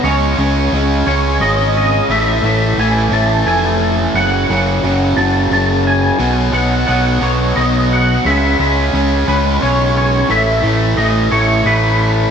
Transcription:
<<
  \new Staff \with { instrumentName = "Clean electric guitar" } { \time 6/8 \key a \lydian \tempo 4. = 58 cis''4. cis''8 dis''8 dis''8 | e''8 e''8 gis''8 a''8 gis''4 | fis''4. a''8 a''8 gis''8~ | gis''8 fis''8 fis''8 cis''8 dis''8 fis''8 |
e''4. b'8 cis''8 cis''8 | e''4 dis''8 cis''8 b'4 | }
  \new Staff \with { instrumentName = "Overdriven electric guitar" } { \clef bass \time 6/8 \key a \lydian <cis gis cis'>8 <cis gis cis'>8 <cis gis cis'>8 <cis gis cis'>8 <cis gis cis'>4 | <a, e a>8 <a, e a>8 <a, e a>8 <a, e a>8 <a, e a>4 | <fis, cis fis>8 <fis, cis fis>8 <fis, cis fis>8 <fis, cis fis>8 <fis, cis fis>4 | <b, fis b>8 <b, fis b>8 <b, fis b>8 <b, fis b>8 <b, fis b>4 |
<cis gis cis'>8 <cis gis cis'>8 <cis gis cis'>8 <cis gis cis'>8 <cis gis cis'>4 | <a, e a>8 <a, e a>8 <a, e a>8 <a, e a>8 <a, e a>4 | }
  \new Staff \with { instrumentName = "Fingered electric bass" } { \clef bass \time 6/8 \key a \lydian cis,8 cis,8 cis,8 cis,8 gis,,4 | a,,8 a,,8 a,,8 a,,8 f,,4 | fis,,8 fis,,8 fis,,8 fis,,8 fis,,4 | b,,8 b,,8 b,,8 b,,8 b,,4 |
cis,8 cis,8 cis,8 cis,8 b,,4 | a,,8 a,,8 a,,8 a,,8 a,,4 | }
>>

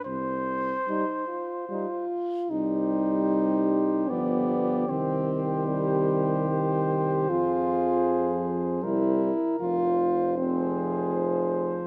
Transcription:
<<
  \new Staff \with { instrumentName = "Trumpet" } { \time 3/4 \key c \minor \tempo 4 = 76 c''2~ c''8 r8 | c''2 d''4 | c''2.~ | c''2~ c''8 r8 |
c''2. | }
  \new Staff \with { instrumentName = "Flugelhorn" } { \time 3/4 \key c \minor r4 ees'4 ees'4 | g'2.~ | g'2. | aes'2 bes'4~ |
bes'8 r8 aes'2 | }
  \new Staff \with { instrumentName = "French horn" } { \time 3/4 \key c \minor r4 ees'8 f'8 f'4 | ees'2 b4 | c'4 g4 g'4 | f'4. r8 e'4 |
f'4 c'4 r4 | }
  \new Staff \with { instrumentName = "Trombone" } { \clef bass \time 3/4 \key c \minor r4 g4 g4 | g2 f4 | ees2. | f2 g8 r8 |
f2. | }
  \new Staff \with { instrumentName = "Tuba" } { \clef bass \time 3/4 \key c \minor c,4 r2 | c,2 g,,4 | c,2. | f,2 c,8 r8 |
f,,2. | }
>>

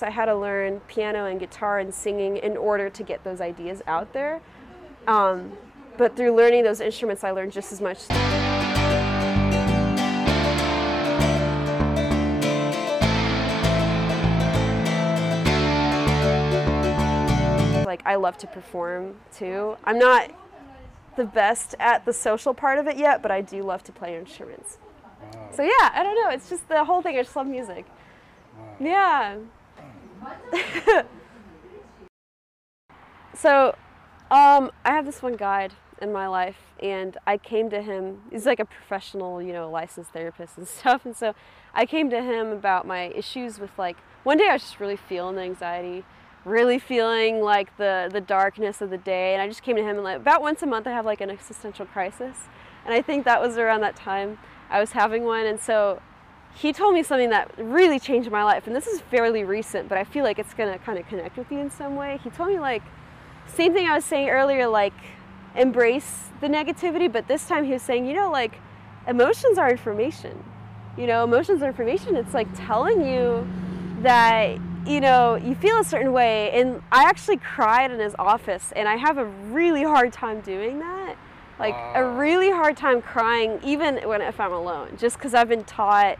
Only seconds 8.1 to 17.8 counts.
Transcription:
<<
  \new Staff \with { instrumentName = "Overdriven electric guitar" } { \time 4/4 \key d \dorian \tempo 4 = 98 <g b d' b'>2.~ <g b d' b'>8 <d d' f' a'>8~ | <d d' f' a'>2.~ <d d' f' a'>8 r8 | <a, e a c' e' a'>1 | <d d' fis' a'>1 | }
  \new Staff \with { instrumentName = "Twelve-string acoustic guitar" } { \time 4/4 \key d \dorian <g, d g b d' g'>16 <g b d' g'>8 <g b d' g'>16 <g, d g b d' g'>16 <g b d' g'>8 <g b d' g'>8 <g b d' g'>16 <g b d' g'>8 <g, d g b d' g'>8 <f a d' e'>16 <a d' e'>16 | <d f a d'>8. <a d' e'>16 <d f a d' e'>16 <a d'>8 <a d'>8 <a d' e'>16 <f a d'>8 <d f a d' e'>8 <f a d' e'>16 <a d' e'>16 | <a, e a c' e'>8. <a c' e'>16 <a, e a c' e'>16 <a c' e'>8 <a c' e'>8 <a c' e'>16 <e a c' e'>8 <a, e a c' e'>8 <e a c' e'>16 <a c' e'>16 | <d a d' fis'>8. <a d' fis'>16 <d a d' fis'>16 <a d' fis'>8 <a d' fis'>8 <a d' fis'>16 <d a d' fis'>8 <d a d' fis'>8 <d a d' fis'>16 <a d' fis'>16 | }
  \new Staff \with { instrumentName = "Picked electric bass" } { \clef bass \time 4/4 \key d \dorian g,,4 g,,4 g,,8 a,,8 r8 d,8~ | d,4 d,4 d,8 d,8 r4 | a,,4 a,,4 a,,8 a,,8 r4 | d,4 d,4 d,8 d,8 b,,8 a,,8 | }
>>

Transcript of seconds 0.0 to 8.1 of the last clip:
So I had to learn piano and guitar and singing in order to get those ideas out there. Um, but through learning those instruments, I learned just as much.